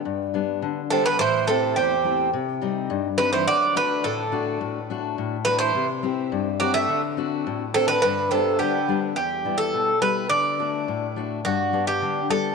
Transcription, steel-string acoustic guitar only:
X:1
M:2/4
L:1/8
Q:1/4=105
K:G
V:1 name="Steel-string acoustic guitar"
G,, [G,B,D] D, [G,B,D] | A,, [A,CE] E,, [A,CE] | C, [G,C_E] G,, [G,CE] | D, [A,DF] A,, [A,DF] |
A,, [A,DF] A,, [A,DF] | C, [CEG] G,, [CEG] | D, [CDF] A,, [CDF] | G,, [G,B,D] D, [G,B,D] |
E,, [G,B,E] B,, [G,B,E] | D, [A,DF] A,, [A,DF] | G,, [G,B,D] D, [G,B,D] |]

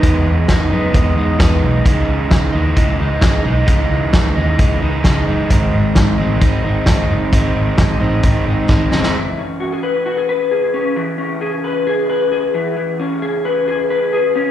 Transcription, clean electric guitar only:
X:1
M:4/4
L:1/16
Q:1/4=132
K:E
V:1 name="Clean electric guitar"
[E,G,B,D]2 G,2 C D B,2 G,2 D2 B,2 D2 | C,2 E,2 D2 G,2 E,2 D2 G,2 D2 | C,2 E,2 D2 G,2 E,2 D2 G,2 D2 | G,,2 G,2 D2 ^B,2 D,2 D2 B,2 D2 |
G,,2 G,2 C D ^B,2 D,2 D2 B,2 C D | E,2 C2 F G B2 F G B2 G2 C2 | E,2 C2 G2 B2 G2 B2 G2 E,2 | E,2 C2 G2 B2 G2 B2 G2 C2 |]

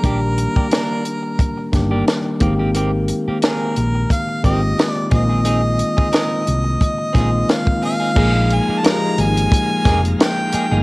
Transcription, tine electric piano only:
X:1
M:4/4
L:1/16
Q:"Swing 16ths" 1/4=89
K:Bbmix
V:1 name="Tine electric piano"
[E,G,B,DG]6 z4 [E,G,B,DG]4 [E,A,B,CG]2- | [E,A,B,CG]4 z6 [E,A,B,CFG]4 [E,A,B,CF]2- | [E,A,B,CF]4 z6 [E,A,B,CF]4- [E,A,B,CF] z | [F,A,B,EA]4 [F,A,B,EGA]6 z6 |]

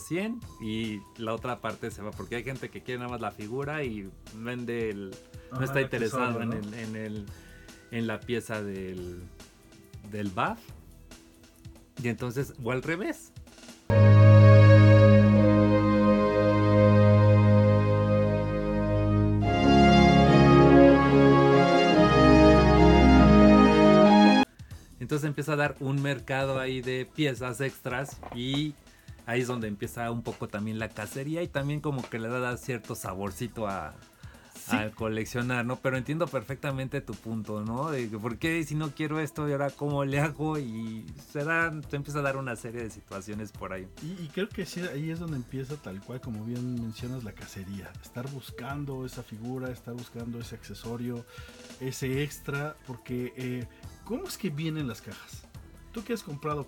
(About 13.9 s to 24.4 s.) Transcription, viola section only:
X:1
M:12/8
L:1/16
Q:3/8=46
K:Db
V:1 name="Viola section"
[A,E]6 [A,E]16- [A,E] z | [F,D]12 [A,E]12 |]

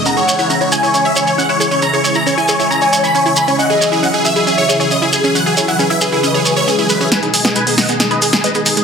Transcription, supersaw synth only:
X:1
M:4/4
L:1/16
Q:1/4=136
K:C#dor
V:1 name="Supersaw synth"
a c c c a c g c c e c c f c c c | a c c a c g c c a c c b c c b c | f G G G f G e G G c G G d G G G | f G G f G e G G d G G c G G B G |
[Bg] G G G [Bg] G [df] G G [Bd] G G [Bd] G G G |]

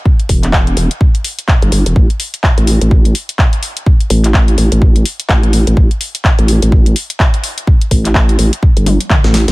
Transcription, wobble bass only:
X:1
M:4/4
L:1/16
Q:"Swing 16ths" 1/4=126
K:Em
V:1 name="Wobble bass" clef=bass
z2 E,,,4 E,,, z6 G,,, G,,, E,,, | A,,, z4 A,,,2 A,,,3 z6 | z2 A,,,4 A,,, A,,,3 z2 A,,,3 A,,, | A,,, z4 A,,,2 A,,,3 z6 |
z2 A,,,4 A,,, z2 G,,,2 z2 A,,,2 A,,, |]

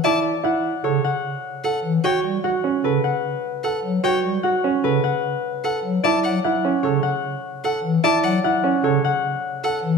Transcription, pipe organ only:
X:1
M:5/4
L:1/8
Q:1/4=150
K:D
V:1 name="Pipe organ" clef=bass
z4 C, z4 E, | z G, z2 C, z4 F, | z G, z2 C, z4 F, | z F, z2 C, z4 E, |
z F, z2 C, z4 E, |]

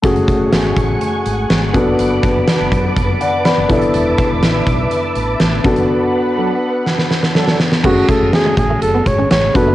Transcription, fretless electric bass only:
X:1
M:4/4
L:1/16
Q:1/4=123
K:F#m
V:1 name="Fretless electric bass" clef=bass
F,,,2 z F,,, G,,,2 A,,,2 z2 G,,,2 G,,,2 F,,,2 | F,,,2 F,,,2 z F,,, F,,2 F,,,2 z3 F,,, E,,, F,,, | E,,,2 z E,,, A,,,2 B,,,2 z2 A,,,2 A,,,2 F,,,2 | z16 |
F,,,2 z F,,, z2 A,,,2 F,,,2 G,,,2 G,,,2 F,,,2 |]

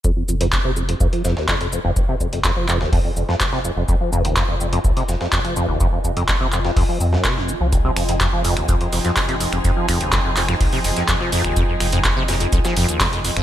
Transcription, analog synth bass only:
X:1
M:4/4
L:1/16
Q:1/4=125
K:Fm
V:1 name="Analog synth bass" clef=bass
z2 F,,,2 z F,,,2 z C,, z F,,, z F,,,2 z F,,, | z2 F,,,2 z F,,,2 z C,, z F,,, z F,,,2 z F,,, | z2 F,,,2 z F,,,2 z C,, z F,,, z F,,,2 z F,,, | z2 F,,,2 z F,,,2 z C,, z F,, z F,,,2 z C,,- |
C,, z F,,,2 z F,,,2 z C,, z F,,, z F,,,2 z F,,, | z2 F,,,2 z F,,,2 z C,, z F,,, z F,,,2 z F,,, | z2 F,,,2 z F,,,2 z C,, z F,,, z F,,,2 z F,,, |]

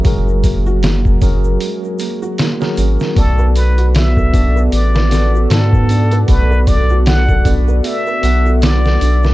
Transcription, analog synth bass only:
X:1
M:4/4
L:1/8
Q:"Swing 16ths" 1/4=77
K:Bdor
V:1 name="Analog synth bass" clef=bass
F,,,4 z3 G,,, | B,,,4 A,,,2 G,,2 | B,,,4 z B,,,2 B,,, |]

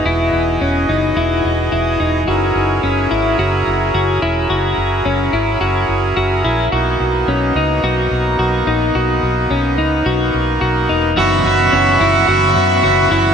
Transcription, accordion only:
X:1
M:4/4
L:1/8
Q:1/4=108
K:F#mix
V:1 name="Accordion"
[E,B,FGd]8 | [F,CEA]8- | [F,CEA]8 | [A,B,D]8- |
[A,B,D]8 | [Febc']8 |]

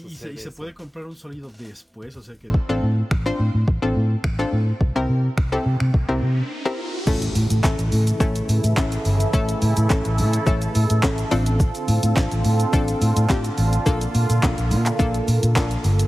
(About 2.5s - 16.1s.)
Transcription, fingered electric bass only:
X:1
M:4/4
L:1/16
Q:1/4=106
K:Aphr
V:1 name="Fingered electric bass" clef=bass
z A,,, A,,2 A,,,2 A,, A,, A,,, A,,, A,,2 A,,,2 A,,2 | C,, C,, C,2 C,,2 C, C, C,, C,, C,2 z4 | A,,,2 A,, A,, A,,, A,,, A,,2 A,,,2 A,, A,, A,,,2 G,,,2 | A,,,2 A,, A,, A,,, A,,, A,,2 A,,,2 A,, A,, A,,,2 A,,,2- |
A,,,2 A,, A,, A,,, A,,, A,,2 A,,,2 A,, A,, z2 A,,,2 | B,,,2 B,, B,, B,,, B,,, B,,2 B,,,2 B,, B,, B,,,2 G,,,2 |]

